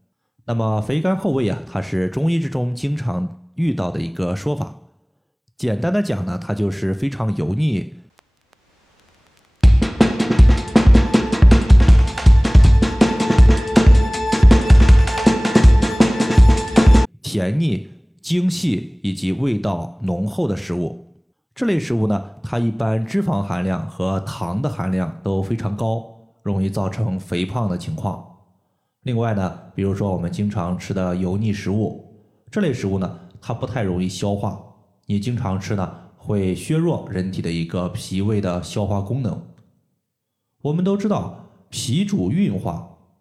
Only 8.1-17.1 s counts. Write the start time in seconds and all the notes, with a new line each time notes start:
9.64 A4 A5, kick, closed hi-hat
9.82 snare, closed hi-hat
10.01 snare, closed hi-hat
10.19 snare, closed hi-hat
10.30 snare
10.39 kick, closed hi-hat
10.49 snare
10.57 closed hi-hat
10.68 closed hi-hat
10.76 snare, closed hi-hat
10.87 kick
10.94 snare, closed hi-hat
11.14 snare, closed hi-hat
11.32 snare, closed hi-hat
11.42 kick
11.51 snare, closed hi-hat
11.62 closed hi-hat
11.70 kick, closed hi-hat
11.80 snare
11.88 kick, snare, closed hi-hat
11.99 snare
12.07 closed hi-hat
12.18 snare
12.26 kick, closed hi-hat
12.44 snare, closed hi-hat
12.54 kick, snare, closed hi-hat
12.64 kick, closed hi-hat
12.82 snare, closed hi-hat
13.01 snare, closed hi-hat
13.20 snare, closed hi-hat
13.30 snare
13.38 kick, closed hi-hat
13.49 snare
13.57 closed hi-hat
13.67 closed hi-hat
13.76 snare, closed hi-hat
13.87 kick
13.95 closed hi-hat
14.13 closed hi-hat
14.32 snare, closed hi-hat
14.43 kick
14.51 snare, closed hi-hat
14.61 closed hi-hat
14.70 kick, snare, closed hi-hat
14.80 snare
14.89 kick, snare, closed hi-hat
14.99 snare
15.07 snare, closed hi-hat
15.18 snare
15.26 snare, closed hi-hat
15.45 snare, closed hi-hat
15.55 snare, closed hi-hat
15.63 kick, closed hi-hat
15.82 snare, closed hi-hat
16.00 snare, closed hi-hat
16.20 snare, closed hi-hat
16.30 snare
16.38 kick, closed hi-hat
16.49 snare
16.57 closed hi-hat
16.68 closed hi-hat
16.76 snare, closed hi-hat
16.87 kick
16.94 snare, closed hi-hat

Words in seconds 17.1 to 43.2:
甜腻、精细以及味道浓厚的食物。这类食物呢，它一般脂肪含量和糖的含量都非常高，容易造成肥胖的情况。另外呢，比如说我们经常吃的油腻食物，这类食物呢，它不太容易消化。你经常吃呢，会削弱人体的一个脾胃的消化功能。我们都知道，脾主运化，